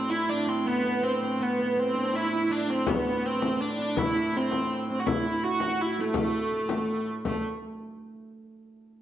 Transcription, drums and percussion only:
2.87 frame drum
3.42 frame drum
3.97 frame drum
4.51 frame drum
5.07 frame drum
5.60 frame drum
6.14 frame drum
6.52 frame drum
6.69 frame drum
7.25 frame drum

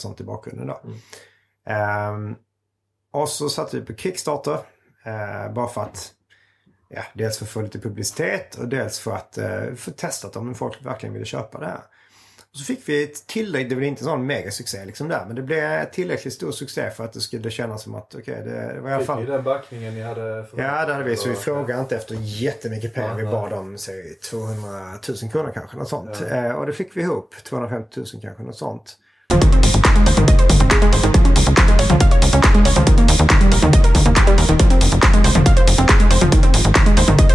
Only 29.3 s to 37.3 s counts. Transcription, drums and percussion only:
29.31 closed hi-hat, mid tom
29.42 kick, closed hi-hat
29.52 closed hi-hat
29.63 open hi-hat
29.74 closed hi-hat
29.85 kick, clap, closed hi-hat
29.96 closed hi-hat
30.06 open hi-hat
30.17 closed hi-hat, mid tom
30.28 kick, closed hi-hat
30.39 closed hi-hat
30.49 kick, open hi-hat, mid tom
30.60 closed hi-hat
30.71 kick, clap, closed hi-hat
30.82 closed hi-hat
30.93 open hi-hat
31.03 closed hi-hat
31.14 kick, closed hi-hat
31.25 closed hi-hat
31.36 open hi-hat
31.47 closed hi-hat
31.57 kick, clap, closed hi-hat
31.68 closed hi-hat
31.79 open hi-hat
31.90 closed hi-hat, mid tom
32.00 kick, closed hi-hat
32.11 closed hi-hat
32.22 open hi-hat
32.33 closed hi-hat
32.44 kick, clap, closed hi-hat
32.54 closed hi-hat
32.65 open hi-hat
32.76 closed hi-hat, mid tom
32.87 kick, closed hi-hat
32.98 closed hi-hat
33.08 open hi-hat
33.19 closed hi-hat
33.30 kick, clap, closed hi-hat
33.41 closed hi-hat
33.52 open hi-hat
33.62 closed hi-hat, mid tom
33.73 kick, closed hi-hat
33.84 closed hi-hat
33.95 kick, open hi-hat, mid tom
34.06 closed hi-hat
34.16 kick, clap, closed hi-hat
34.27 closed hi-hat
34.38 open hi-hat
34.49 closed hi-hat
34.59 kick, closed hi-hat
34.70 closed hi-hat
34.81 open hi-hat
34.92 closed hi-hat
35.03 kick, clap, closed hi-hat
35.13 closed hi-hat
35.24 open hi-hat
35.35 closed hi-hat, mid tom
35.46 kick, closed hi-hat
35.57 closed hi-hat
35.67 open hi-hat
35.78 closed hi-hat
35.89 kick, clap, closed hi-hat
36.00 closed hi-hat
36.11 open hi-hat
36.21 closed hi-hat, mid tom
36.32 kick, closed hi-hat
36.43 closed hi-hat
36.54 open hi-hat
36.65 closed hi-hat
36.75 kick, clap, closed hi-hat
36.86 closed hi-hat
36.97 open hi-hat
37.08 closed hi-hat, mid tom
37.19 kick, closed hi-hat
37.29 closed hi-hat

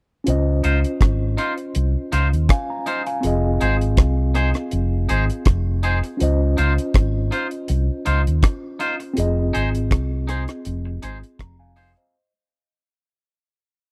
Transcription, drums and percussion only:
0.27 closed hi-hat
0.64 closed hi-hat
0.84 closed hi-hat
1.01 kick, cross-stick, closed hi-hat
1.38 closed hi-hat
1.58 closed hi-hat
1.75 closed hi-hat
2.12 closed hi-hat
2.33 closed hi-hat
2.49 kick, cross-stick, closed hi-hat
2.86 closed hi-hat
3.06 closed hi-hat
3.23 closed hi-hat
3.61 closed hi-hat
3.81 closed hi-hat
3.97 kick, cross-stick, closed hi-hat
4.35 cross-stick, closed hi-hat
4.54 cross-stick, closed hi-hat
4.71 closed hi-hat
5.09 closed hi-hat
5.30 closed hi-hat
5.45 kick, cross-stick, closed hi-hat
5.83 closed hi-hat
6.04 closed hi-hat
6.20 closed hi-hat
6.58 closed hi-hat
6.78 closed hi-hat
6.94 kick, cross-stick, closed hi-hat
7.32 closed hi-hat
7.51 closed hi-hat
7.68 closed hi-hat
8.06 closed hi-hat
8.27 closed hi-hat
8.43 kick, cross-stick, closed hi-hat
8.80 closed hi-hat
9.00 closed hi-hat
9.17 closed hi-hat
9.55 closed hi-hat
9.75 closed hi-hat
9.91 kick, cross-stick, closed hi-hat
10.29 cross-stick, closed hi-hat
10.48 cross-stick, closed hi-hat
10.65 closed hi-hat
11.03 closed hi-hat
11.23 closed hi-hat
11.39 kick, cross-stick, closed hi-hat
11.76 open hi-hat
11.97 closed hi-hat

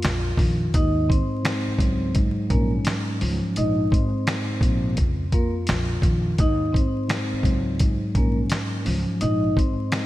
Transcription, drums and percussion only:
0.03 snare, closed hi-hat
0.37 kick, open hi-hat
0.74 kick, closed hi-hat
1.10 kick, closed hi-hat
1.45 snare, closed hi-hat
1.79 kick, closed hi-hat
2.15 kick, closed hi-hat
2.50 kick, closed hi-hat
2.85 snare, closed hi-hat
3.21 open hi-hat
3.56 closed hi-hat
3.92 kick, closed hi-hat
4.27 snare, closed hi-hat
4.61 kick, closed hi-hat
4.97 kick, closed hi-hat
5.32 kick, closed hi-hat
5.67 snare, closed hi-hat
6.02 kick, closed hi-hat
6.38 kick, closed hi-hat
6.74 kick, closed hi-hat
7.09 snare, closed hi-hat
7.43 kick, closed hi-hat
7.79 kick, closed hi-hat
8.15 kick, closed hi-hat
8.50 snare, closed hi-hat
8.86 open hi-hat
9.21 closed hi-hat
9.57 kick, closed hi-hat
9.92 snare, closed hi-hat

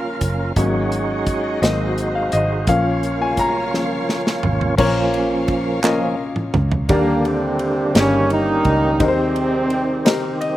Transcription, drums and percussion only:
0.21 kick, closed hi-hat
0.56 kick, closed hi-hat
0.92 closed hi-hat
1.26 kick, closed hi-hat
1.63 snare, closed hi-hat
1.98 closed hi-hat
2.32 closed hi-hat
2.67 kick, closed hi-hat
3.03 closed hi-hat
3.37 kick, closed hi-hat
3.74 snare
4.09 snare
4.27 snare
4.43 floor tom
4.61 floor tom
4.78 kick, crash
5.14 ride
5.48 kick, ride
5.84 snare, clap
6.36 mid tom
6.54 mid tom
6.72 floor tom
6.89 kick, ride
7.25 ride
7.59 ride
7.95 snare, ride
8.30 ride
8.65 kick, ride
9.00 kick, ride
9.36 ride
9.70 ride
10.06 snare, ride
10.41 ride

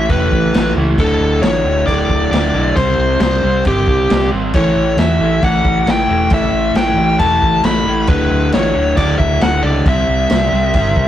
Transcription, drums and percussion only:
0.09 kick, crash
0.32 kick
0.54 snare, crash
0.98 kick, crash
1.43 snare, crash
1.87 kick, crash
2.10 kick
2.33 snare, crash
2.77 kick, crash
3.20 snare, crash
3.65 kick, crash
3.87 kick
4.10 snare, crash
4.54 kick, crash
4.98 snare, crash
5.43 kick, crash
5.65 kick
5.87 snare, crash
6.30 kick, crash
6.75 snare, crash
7.20 kick, crash
7.42 kick
7.64 snare, crash
8.07 kick, crash
8.52 snare, crash
8.97 kick, crash
9.20 kick
9.41 snare, crash
9.86 kick, crash
10.30 snare, crash
10.74 kick, crash
10.96 kick

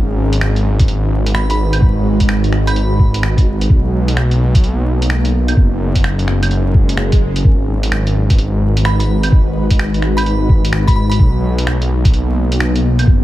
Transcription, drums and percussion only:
0.33 closed hi-hat
0.41 finger snap, claves
0.56 closed hi-hat
0.79 kick, closed hi-hat
0.88 closed hi-hat
1.26 closed hi-hat
1.35 finger snap
1.50 closed hi-hat
1.73 closed hi-hat, claves
1.82 kick
2.20 kick, closed hi-hat
2.29 finger snap, claves
2.44 closed hi-hat
2.52 finger snap
2.67 closed hi-hat, claves
2.76 closed hi-hat
2.99 kick
3.14 closed hi-hat
3.23 finger snap
3.38 kick, closed hi-hat
3.61 closed hi-hat
3.70 kick
4.08 closed hi-hat
4.17 finger snap, claves
4.31 closed hi-hat
4.55 kick, closed hi-hat
4.64 closed hi-hat
5.02 closed hi-hat
5.10 finger snap
5.25 closed hi-hat
5.48 closed hi-hat, claves
5.57 kick
5.95 kick, closed hi-hat
6.04 finger snap, claves
6.19 closed hi-hat
6.28 finger snap
6.43 closed hi-hat, claves
6.51 closed hi-hat
6.74 kick
6.89 closed hi-hat
6.97 finger snap
7.12 kick, closed hi-hat
7.36 closed hi-hat
7.45 kick
7.83 closed hi-hat
7.92 finger snap, claves
8.07 closed hi-hat
8.30 kick, closed hi-hat
8.38 closed hi-hat
8.77 closed hi-hat
8.85 finger snap
9.00 closed hi-hat
9.23 closed hi-hat, claves
9.32 kick
9.70 kick, closed hi-hat
9.79 finger snap, claves
9.94 closed hi-hat
10.02 finger snap
10.18 closed hi-hat, claves
10.26 closed hi-hat
10.49 kick
10.65 closed hi-hat
10.73 finger snap
10.88 kick, closed hi-hat
11.12 closed hi-hat
11.19 kick
11.58 closed hi-hat
11.67 finger snap, claves
11.82 closed hi-hat
12.05 kick, closed hi-hat
12.14 closed hi-hat
12.52 closed hi-hat
12.60 finger snap
12.76 closed hi-hat
12.99 closed hi-hat, claves
13.07 kick

